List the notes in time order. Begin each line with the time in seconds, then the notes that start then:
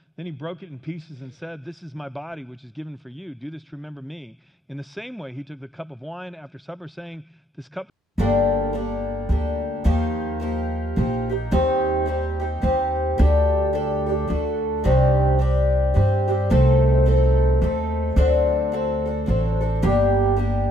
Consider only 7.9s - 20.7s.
8.18 G1 G2 D3 G3 A#3 D4 A4
8.73 G3 A#3 D4 A4
9.29 D2 G3 A#3 D4 A4
9.84 D#2 D#3 F3 A#3 D#4 G4
10.40 F3 A#3 D#4 G4
10.96 A#1 F3 A#3 D#4 G4
11.30 A#3 D#4 G4
11.51 D#2 D#3 G3 C4 D#4 G4
12.06 G3 C4 D#4 G4
12.40 C4 D#4 G4
12.62 D#2 G3 C4 D#4 G4
13.18 D2 D3 G3 D4 G4 A4
13.73 G3 D4 G4 A4
14.07 D4 G4 A4
14.28 D2 A3 D4 F#4 A4
14.84 C2 C3 D#3 G3 C4 D4 G4
15.39 G3 C4 D4 G4
15.94 G2 G3 C4 D4 G4
16.28 G3 C4 D4 G4
16.50 C2 C3 A3 C4 D#4 A4
17.06 A3 C4 D#4 A4
17.62 D#2 A3 C4 D#4 A4
18.16 D2 D3 F#3 C4 D4 A4
18.72 F#3 C4 D4 A4
19.06 C4 D4 A4
19.26 A1 F#3 C4 D4 A4
19.61 C4 D4 A4
19.82 G1 G2 D3 G3 A#3 D4 G4
20.36 G3 A#3 D4 G4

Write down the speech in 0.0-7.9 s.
Then he broke it in pieces and said, This is my body, which is given for you. Do this to remember me. In the same way, he took the cup of wine after supper, saying, This cup